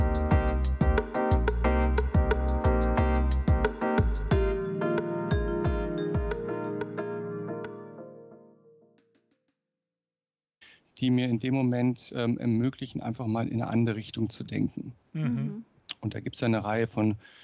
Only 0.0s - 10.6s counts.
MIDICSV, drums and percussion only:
0, 0, Header, 1, 2, 480
1, 0, Start_track
1, 0, Tempo, 666667
1, 1185, Time_signature, 4, 2, 24, 8
1, 7640, End_track
2, 0, Start_track
2, 0, Title_t, "Drums"
2, 105, Note_on_c, 9, 82, 84
2, 177, Note_off_c, 9, 82, 0
2, 223, Note_on_c, 9, 82, 69
2, 226, Note_on_c, 9, 36, 89
2, 295, Note_off_c, 9, 82, 0
2, 298, Note_off_c, 9, 36, 0
2, 344, Note_on_c, 9, 82, 54
2, 416, Note_off_c, 9, 82, 0
2, 465, Note_on_c, 9, 42, 78
2, 465, Note_on_c, 9, 82, 52
2, 537, Note_off_c, 9, 42, 0
2, 537, Note_off_c, 9, 82, 0
2, 581, Note_on_c, 9, 82, 63
2, 582, Note_on_c, 9, 36, 90
2, 653, Note_off_c, 9, 82, 0
2, 654, Note_off_c, 9, 36, 0
2, 704, Note_on_c, 9, 37, 101
2, 704, Note_on_c, 9, 82, 67
2, 776, Note_off_c, 9, 37, 0
2, 776, Note_off_c, 9, 82, 0
2, 825, Note_on_c, 9, 82, 55
2, 897, Note_off_c, 9, 82, 0
2, 946, Note_on_c, 9, 42, 81
2, 946, Note_on_c, 9, 82, 57
2, 1018, Note_off_c, 9, 42, 0
2, 1018, Note_off_c, 9, 82, 0
2, 1064, Note_on_c, 9, 37, 94
2, 1065, Note_on_c, 9, 82, 73
2, 1136, Note_off_c, 9, 37, 0
2, 1137, Note_off_c, 9, 82, 0
2, 1185, Note_on_c, 9, 82, 72
2, 1257, Note_off_c, 9, 82, 0
2, 1304, Note_on_c, 9, 82, 54
2, 1376, Note_off_c, 9, 82, 0
2, 1424, Note_on_c, 9, 42, 68
2, 1424, Note_on_c, 9, 82, 51
2, 1426, Note_on_c, 9, 37, 89
2, 1496, Note_off_c, 9, 42, 0
2, 1496, Note_off_c, 9, 82, 0
2, 1498, Note_off_c, 9, 37, 0
2, 1544, Note_on_c, 9, 36, 90
2, 1544, Note_on_c, 9, 82, 78
2, 1616, Note_off_c, 9, 36, 0
2, 1616, Note_off_c, 9, 82, 0
2, 1663, Note_on_c, 9, 37, 100
2, 1664, Note_on_c, 9, 82, 78
2, 1735, Note_off_c, 9, 37, 0
2, 1736, Note_off_c, 9, 82, 0
2, 1787, Note_on_c, 9, 82, 55
2, 1859, Note_off_c, 9, 82, 0
2, 1904, Note_on_c, 9, 42, 78
2, 1904, Note_on_c, 9, 82, 55
2, 1976, Note_off_c, 9, 42, 0
2, 1976, Note_off_c, 9, 82, 0
2, 2026, Note_on_c, 9, 82, 81
2, 2098, Note_off_c, 9, 82, 0
2, 2144, Note_on_c, 9, 82, 72
2, 2216, Note_off_c, 9, 82, 0
2, 2266, Note_on_c, 9, 82, 53
2, 2338, Note_off_c, 9, 82, 0
2, 2387, Note_on_c, 9, 42, 79
2, 2387, Note_on_c, 9, 82, 57
2, 2459, Note_off_c, 9, 42, 0
2, 2459, Note_off_c, 9, 82, 0
2, 2503, Note_on_c, 9, 36, 94
2, 2503, Note_on_c, 9, 82, 65
2, 2575, Note_off_c, 9, 36, 0
2, 2575, Note_off_c, 9, 82, 0
2, 2625, Note_on_c, 9, 37, 107
2, 2625, Note_on_c, 9, 82, 65
2, 2697, Note_off_c, 9, 37, 0
2, 2697, Note_off_c, 9, 82, 0
2, 2745, Note_on_c, 9, 82, 55
2, 2817, Note_off_c, 9, 82, 0
2, 2865, Note_on_c, 9, 37, 96
2, 2866, Note_on_c, 9, 36, 99
2, 2866, Note_on_c, 9, 42, 83
2, 2866, Note_on_c, 9, 82, 59
2, 2937, Note_off_c, 9, 37, 0
2, 2938, Note_off_c, 9, 36, 0
2, 2938, Note_off_c, 9, 42, 0
2, 2938, Note_off_c, 9, 82, 0
2, 2986, Note_on_c, 9, 82, 70
2, 3058, Note_off_c, 9, 82, 0
2, 3105, Note_on_c, 9, 36, 124
2, 3177, Note_off_c, 9, 36, 0
2, 3584, Note_on_c, 9, 37, 100
2, 3656, Note_off_c, 9, 37, 0
2, 3826, Note_on_c, 9, 36, 86
2, 3898, Note_off_c, 9, 36, 0
2, 4068, Note_on_c, 9, 36, 90
2, 4140, Note_off_c, 9, 36, 0
2, 4424, Note_on_c, 9, 36, 90
2, 4496, Note_off_c, 9, 36, 0
2, 4546, Note_on_c, 9, 37, 100
2, 4618, Note_off_c, 9, 37, 0
2, 4905, Note_on_c, 9, 37, 92
2, 4977, Note_off_c, 9, 37, 0
2, 5504, Note_on_c, 9, 37, 97
2, 5576, Note_off_c, 9, 37, 0
2, 6466, Note_on_c, 9, 38, 50
2, 6538, Note_off_c, 9, 38, 0
2, 6586, Note_on_c, 9, 38, 56
2, 6658, Note_off_c, 9, 38, 0
2, 6705, Note_on_c, 9, 38, 82
2, 6777, Note_off_c, 9, 38, 0
2, 6827, Note_on_c, 9, 38, 78
2, 6899, Note_off_c, 9, 38, 0
2, 7640, End_track
0, 0, End_of_file